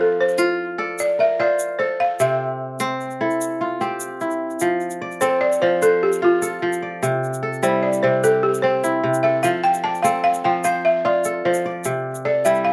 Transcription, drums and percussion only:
0.29 shaker soft
0.38 shaker medium
0.98 shaker medium
1.59 shaker medium
2.20 shaker medium
2.80 shaker medium
3.01 shaker soft
3.10 shaker soft
3.30 shaker soft
3.41 shaker medium
3.81 shaker soft
4.00 shaker medium
4.21 shaker soft
4.31 shaker soft
4.50 shaker soft
4.60 shaker medium
4.80 shaker soft
4.90 shaker soft
5.11 shaker soft
5.21 shaker medium
5.52 shaker medium
5.82 shaker medium
6.12 shaker medium
6.42 shaker medium
6.73 shaker medium
7.03 shaker medium
7.24 shaker soft
7.34 shaker soft
7.53 shaker soft
7.63 shaker medium
7.93 shaker soft
8.24 shaker medium
8.54 shaker medium
8.84 shaker medium
9.14 shaker medium
9.43 shaker medium
9.64 shaker soft
9.74 shaker soft
9.95 shaker soft
10.05 shaker medium
10.34 shaker soft
10.64 shaker medium
11.24 shaker medium
11.54 shaker medium
11.84 shaker medium
12.15 shaker medium
12.45 shaker medium
12.55 shaker soft

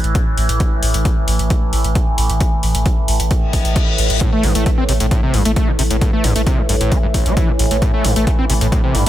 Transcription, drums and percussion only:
0.04 closed hi-hat medium
0.15 kick loud
0.15 closed hi-hat medium
0.38 open hi-hat loud
0.49 closed hi-hat medium
0.60 kick loud
0.60 closed hi-hat medium
0.83 open hi-hat loud
0.94 closed hi-hat medium
1.05 kick loud
1.05 closed hi-hat medium
1.28 open hi-hat loud
1.39 closed hi-hat medium
1.50 kick loud
1.50 closed hi-hat medium
1.73 open hi-hat loud
1.84 closed hi-hat medium
1.95 kick loud
1.95 closed hi-hat medium
2.18 open hi-hat loud
2.30 closed hi-hat medium
2.40 kick loud
2.40 closed hi-hat medium
2.63 open hi-hat loud
2.75 closed hi-hat medium
2.86 kick loud
2.86 closed hi-hat medium
3.08 open hi-hat loud
3.20 closed hi-hat medium
3.31 kick loud
3.31 closed hi-hat medium
3.53 kick medium
3.53 open hi-hat loud
3.65 closed hi-hat medium
3.76 kick loud
3.76 closed hi-hat medium
3.98 open hi-hat loud
4.10 closed hi-hat medium
4.21 kick loud
4.21 closed hi-hat medium
4.43 open hi-hat loud
4.55 closed hi-hat medium
4.66 kick loud
4.66 closed hi-hat medium
4.89 open hi-hat loud
5.00 closed hi-hat medium
5.11 kick loud
5.11 closed hi-hat medium
5.34 open hi-hat loud
5.45 closed hi-hat medium
5.56 kick loud
5.56 closed hi-hat medium
5.79 open hi-hat loud
5.91 closed hi-hat medium
6.01 kick loud
6.01 closed hi-hat medium
6.24 open hi-hat loud
6.36 closed hi-hat medium
6.47 kick loud
6.47 closed hi-hat medium
6.69 open hi-hat loud
6.81 closed hi-hat medium
6.92 kick loud
6.92 closed hi-hat medium
7.14 kick medium
7.14 open hi-hat loud
7.26 closed hi-hat medium
7.37 kick loud
7.37 closed hi-hat medium
7.59 open hi-hat loud
7.71 closed hi-hat medium
7.82 kick loud
7.82 closed hi-hat medium
8.04 open hi-hat loud
8.16 closed hi-hat medium
8.27 kick loud
8.27 closed hi-hat medium
8.50 open hi-hat loud
8.61 closed hi-hat medium
8.72 kick loud
8.72 closed hi-hat medium
8.95 open hi-hat loud

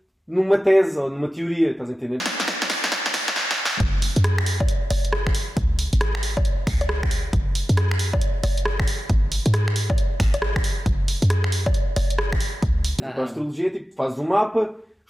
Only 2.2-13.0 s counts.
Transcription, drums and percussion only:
2.26 snare medium
2.26 open hi-hat loud
2.40 snare medium
2.40 closed hi-hat medium
2.48 kick loud
2.48 snare loud
2.62 snare medium
2.62 closed hi-hat soft
2.70 snare loud
2.70 open hi-hat medium
2.84 snare medium
2.84 closed hi-hat medium
2.92 kick loud
2.92 snare loud
3.06 snare medium
3.14 snare loud
3.14 open hi-hat loud
3.28 snare medium
3.28 closed hi-hat medium
3.36 snare medium
3.51 snare medium
3.65 snare medium
3.80 kick loud
3.80 closed hi-hat medium
4.02 open hi-hat loud
4.16 closed hi-hat medium
4.24 cross-stick loud
4.24 closed hi-hat medium
4.38 finger snap medium
4.46 open hi-hat medium
4.60 kick loud
4.60 closed hi-hat soft
4.60 high bongo medium
4.68 closed hi-hat medium
4.90 open hi-hat loud
4.90 high bongo medium
5.05 closed hi-hat medium
5.13 cross-stick loud
5.27 finger snap medium
5.27 kick medium
5.35 open hi-hat medium
5.57 kick loud
5.57 closed hi-hat medium
5.79 open hi-hat loud
5.93 closed hi-hat medium
6.01 cross-stick loud
6.01 closed hi-hat medium
6.15 finger snap medium
6.23 open hi-hat loud
6.37 kick loud
6.37 closed hi-hat soft
6.37 high bongo medium
6.45 closed hi-hat medium
6.67 finger snap medium
6.67 kick loud
6.67 open hi-hat loud
6.81 closed hi-hat medium
6.81 high bongo medium
6.89 cross-stick loud
7.03 finger snap medium
7.03 kick medium
7.11 open hi-hat medium
7.33 kick loud
7.33 closed hi-hat medium
7.55 open hi-hat loud
7.69 closed hi-hat medium
7.77 cross-stick loud
7.77 closed hi-hat medium
7.91 finger snap medium
7.99 open hi-hat medium
8.13 kick loud
8.13 closed hi-hat soft
8.13 high bongo medium
8.21 closed hi-hat medium
8.43 open hi-hat loud
8.43 high bongo medium
8.57 closed hi-hat medium
8.65 cross-stick loud
8.79 finger snap medium
8.79 kick medium
8.87 open hi-hat medium
9.09 kick loud
9.09 closed hi-hat medium
9.32 open hi-hat loud
9.46 closed hi-hat medium
9.54 cross-stick loud
9.54 closed hi-hat medium
9.68 finger snap medium
9.76 open hi-hat medium
9.90 kick loud
9.90 closed hi-hat soft
9.90 high bongo medium
9.98 closed hi-hat medium
10.20 finger snap medium
10.20 kick loud
10.20 open hi-hat loud
10.34 closed hi-hat medium
10.34 high bongo medium
10.42 cross-stick loud
10.56 finger snap medium
10.56 kick medium
10.64 open hi-hat medium
10.86 kick loud
10.86 closed hi-hat medium
11.08 open hi-hat loud
11.22 closed hi-hat medium
11.30 cross-stick loud
11.30 closed hi-hat medium
11.44 finger snap medium
11.52 open hi-hat medium
11.66 kick loud
11.66 closed hi-hat soft
11.66 high bongo medium
11.74 closed hi-hat medium
11.96 open hi-hat loud
11.96 high bongo medium
12.10 closed hi-hat medium
12.18 cross-stick loud
12.32 finger snap medium
12.32 kick medium
12.40 open hi-hat medium
12.62 kick loud
12.62 closed hi-hat medium
12.84 open hi-hat loud

